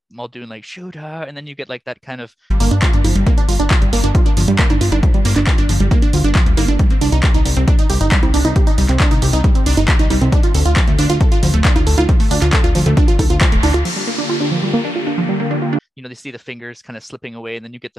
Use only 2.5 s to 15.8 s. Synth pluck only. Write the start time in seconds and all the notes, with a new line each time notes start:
2.60 A#3
2.71 D4
2.82 F4
2.93 D4
3.04 F3
3.15 G3
3.27 A#3
3.38 D4
3.48 F4
3.60 D4
3.71 F3
3.82 G3
3.93 A#3
4.04 D4
4.15 F4
4.26 D4
4.37 F3
4.48 G3
4.59 A#3
4.70 D4
4.81 F4
4.92 D4
5.03 F3
5.14 G3
5.25 A#3
5.36 D4
5.47 F4
5.58 D4
5.69 F3
5.80 G3
5.91 A#3
6.02 D4
6.13 F4
6.24 D4
6.35 F3
6.46 G3
6.57 A#3
6.68 D4
6.79 G3
6.91 C4
7.01 D4
7.12 D#4
7.23 G4
7.34 D#4
7.46 G3
7.57 C4
7.68 D4
7.79 D#4
7.90 G4
8.01 D#4
8.12 G3
8.23 C4
8.34 D4
8.45 D#4
8.56 G4
8.67 D#4
8.78 G3
8.89 C4
9.00 D4
9.11 D#4
9.22 G4
9.33 D#4
9.44 G3
9.55 C4
9.66 D4
9.77 D#4
9.88 G4
9.99 D#4
10.11 G3
10.21 C4
10.33 D4
10.44 F4
10.55 A4
10.66 F4
10.77 F3
10.88 A3
10.99 D4
11.10 F4
11.20 A4
11.32 F4
11.43 F3
11.54 A3
11.65 D4
11.76 F4
11.87 A4
11.98 F4
12.09 F3
12.20 A3
12.31 D4
12.42 F4
12.53 A4
12.64 F4
12.75 F3
12.86 A3
12.97 D4
13.08 F4
13.19 A4
13.30 F4
13.41 F3
13.52 A3
13.63 D4
13.74 F4
13.85 F3
13.96 G3
14.07 A#3
14.18 D4
14.29 F4
14.40 D4
14.51 F3
14.63 G3
14.73 A#3
14.85 D4
14.96 F4
15.07 D4
15.18 F3
15.29 G3
15.40 A#3
15.51 D4
15.62 F4
15.73 D4